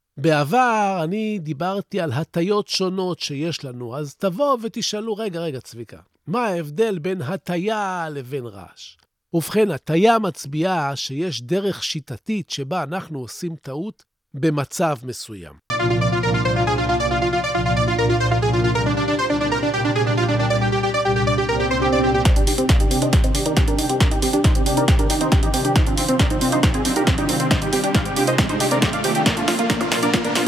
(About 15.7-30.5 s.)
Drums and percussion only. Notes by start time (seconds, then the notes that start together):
22.25 kick, snare, closed hi-hat
22.36 closed hi-hat
22.47 open hi-hat
22.58 closed hi-hat
22.69 kick, snare, closed hi-hat
22.80 closed hi-hat
22.91 open hi-hat
23.02 closed hi-hat
23.13 kick, snare, closed hi-hat
23.24 closed hi-hat
23.35 open hi-hat
23.46 closed hi-hat
23.57 kick, snare, closed hi-hat
23.68 closed hi-hat
23.79 open hi-hat
23.89 closed hi-hat
24.00 kick, snare, closed hi-hat
24.11 closed hi-hat
24.22 open hi-hat
24.33 closed hi-hat
24.44 kick, snare, closed hi-hat
24.55 closed hi-hat
24.66 open hi-hat
24.77 closed hi-hat
24.88 kick, snare, closed hi-hat
24.99 closed hi-hat
25.10 open hi-hat
25.21 closed hi-hat
25.32 kick, snare, closed hi-hat
25.43 closed hi-hat
25.54 open hi-hat
25.65 closed hi-hat
25.76 kick, snare, closed hi-hat
25.87 closed hi-hat
25.97 open hi-hat
26.08 closed hi-hat
26.19 kick, snare, closed hi-hat
26.30 closed hi-hat
26.41 open hi-hat
26.52 closed hi-hat
26.63 kick, snare, closed hi-hat
26.74 closed hi-hat
26.85 open hi-hat
26.96 closed hi-hat
27.07 kick, snare, closed hi-hat
27.18 closed hi-hat
27.29 open hi-hat
27.40 closed hi-hat
27.51 kick, snare, closed hi-hat
27.62 closed hi-hat
27.73 open hi-hat
27.84 closed hi-hat
27.94 kick, snare, closed hi-hat
28.05 closed hi-hat
28.16 open hi-hat
28.27 closed hi-hat
28.38 kick, snare, closed hi-hat
28.49 closed hi-hat
28.60 open hi-hat
28.71 closed hi-hat
28.82 kick, snare, closed hi-hat
28.93 closed hi-hat
29.04 open hi-hat
29.15 closed hi-hat
29.26 kick, snare, closed hi-hat
29.37 closed hi-hat
29.48 snare, open hi-hat, percussion blips
29.59 closed hi-hat
29.70 kick, snare, closed hi-hat
29.81 closed hi-hat, percussion blips
29.92 snare, open hi-hat
30.03 closed hi-hat
30.14 kick, snare, closed hi-hat
30.25 closed hi-hat
30.35 snare, open hi-hat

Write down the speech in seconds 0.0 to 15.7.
בעבר אני דיברתי על הטיות שונות שיש לנו, אז תבואו ותשאלו, רגע, רגע, צביקה, מה ההבדל בין הטיה לבין רעש? ובכן, הטיה מצביעה שיש דרך שיטתית שבה אנחנו עושים טעות במצב מסוים.